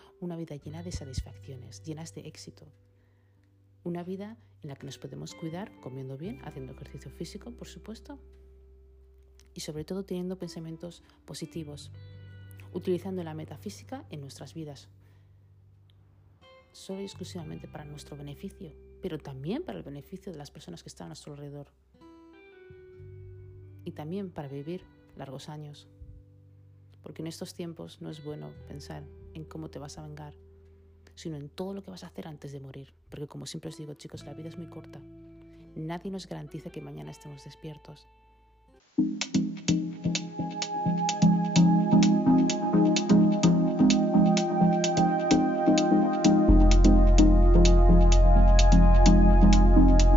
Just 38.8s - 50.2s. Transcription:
38.98 synth stab F3 G#3 C4 D#4, ambient pad F4 D#5 G#5
39.21 closed hi-hat
39.34 synth stab F3 G#3 C4 D#4, closed hi-hat
39.68 synth stab F3 G#3 C4 D#4, closed hi-hat
40.05 synth stab F3 G#3 C4 D#4
40.15 closed hi-hat
40.39 synth stab F3 G#3 C4 D#4
40.62 closed hi-hat
40.85 synth stab F3 G#3 C4 D#4
41.09 closed hi-hat
41.22 synth stab F3 G#3 C4 D#4, closed hi-hat
41.56 synth stab F3 G#3 C4 D#4, closed hi-hat
41.92 synth stab F3 G#3 C4 D#4
42.03 closed hi-hat
42.26 synth stab F3 G#3 C4 D#4
42.50 closed hi-hat
42.73 synth stab F3 G#3 C4 D#4, ambient pad G5
42.96 closed hi-hat
43.09 synth stab F3 G#3 C4 D#4, closed hi-hat
43.43 synth stab F3 G#3 C4 D#4, closed hi-hat
43.80 synth stab F3 G#3 C4 D#4
43.90 closed hi-hat
44.14 synth stab F3 G#3 C4 D#4
44.37 closed hi-hat
44.60 synth stab F3 G#3 C4 D#4
44.84 closed hi-hat
44.97 synth stab F3 G#3 C4 D#4, closed hi-hat
45.31 synth stab F3 G#3 C4 D#4, closed hi-hat
45.67 synth stab F3 G#3 C4 D#4
45.78 closed hi-hat
45.91 synth stab F3 G#3 C4 D#4
46.25 synth stab F3 G#3 C4 D#4, closed hi-hat
46.48 sub bass F1, synth stab F3 G#3 C4 D#4, ambient pad G#5
46.71 closed hi-hat
46.84 synth stab F3 G#3 C4 D#4, closed hi-hat
47.18 synth stab F3 G#3 C4 D#4, closed hi-hat
47.55 synth stab F3 G#3 C4 D#4
47.65 closed hi-hat
47.89 synth stab F3 G#3 C4 D#4
48.12 closed hi-hat
48.35 synth stab F3 G#3 C4 D#4
48.59 closed hi-hat
48.72 synth stab F3 G#3 C4 D#4, closed hi-hat
49.06 synth stab F3 G#3 C4 D#4, closed hi-hat
49.42 synth stab F3 G#3 C4 D#4
49.53 closed hi-hat
49.76 synth stab F3 G#3 C4 D#4
50.00 closed hi-hat

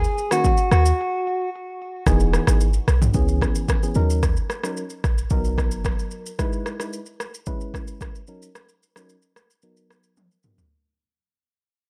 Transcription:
Already playing: clean electric guitar G#4
0.04 shaker
0.18 shaker
0.31 fm electric piano D#3 A#3 C#4 F#4, clean electric guitar F#4, cross-stick, shaker
0.44 kick, shaker
0.57 shaker
0.71 808-style bass D#2, clean electric guitar F#4, cross-stick, shaker
0.86 shaker
2.06 808-style bass E1, fm electric piano E3 B3 D#4 G#4, kick, cross-stick, shaker
2.20 shaker
2.33 cross-stick, shaker
2.47 808-style bass G#1, fm electric piano E3 B3 D#4 G#4, cross-stick, shaker
2.61 shaker
2.74 shaker
2.88 808-style bass B1, cross-stick, shaker
3.02 mid tom, shaker
3.14 808-style bass C#2, fm electric piano E3 B3 C#4 G#4, kick, shaker
3.28 shaker
3.42 kick, cross-stick, shaker
3.55 shaker
3.69 kick, cross-stick, shaker
3.83 fm electric piano E3 B3 C#4 G#4, shaker
3.95 808-style bass D#2, fm electric piano F#3 C#4 D#4 A#4, shaker
4.10 shaker
4.23 kick, cross-stick, shaker
4.37 shaker
4.50 cross-stick, shaker
4.63 fm electric piano F#3 C#4 D#4 A#4, cross-stick, shaker
4.77 shaker
4.90 shaker
5.04 808-style bass A#1, kick, cross-stick, shaker
5.18 shaker
5.30 808-style bass B1, fm electric piano F#3 B3 D#4 A#4, kick, shaker
5.45 shaker
5.58 kick, cross-stick, shaker
5.71 808-style bass F#1, shaker
5.85 kick, cross-stick, shaker
5.99 shaker
6.11 shaker
6.26 shaker
6.39 fm electric piano G#3 D#4 E4 B4, kick, cross-stick, shaker
6.53 shaker
6.66 cross-stick, shaker
6.80 fm electric piano G#3 D#4 E4 B4, cross-stick, shaker
6.93 shaker
7.06 shaker
7.20 cross-stick, shaker
7.34 shaker
7.46 fm electric piano G#3 C#4 E4 B4, kick, shaker
7.61 shaker
7.74 kick, cross-stick, shaker
7.87 shaker
8.01 kick, cross-stick, shaker
8.15 shaker
8.27 fm electric piano F#3 C#4 D#4 A#4, shaker
8.42 shaker
8.55 cross-stick, shaker
8.69 shaker
8.83 shaker
8.96 fm electric piano F#3 C#4 D#4 A#4, cross-stick, shaker
9.09 shaker
9.22 shaker
9.36 cross-stick, shaker
9.50 shaker
9.62 fm electric piano F#3 B3 D#4 A#4, shaker
9.77 shaker
9.91 cross-stick, shaker
10.03 shaker
10.17 high tom, shaker
10.31 shaker
10.43 fm electric piano F#3 B3 D#4 A#4, mid tom, shaker
10.58 floor tom, shaker

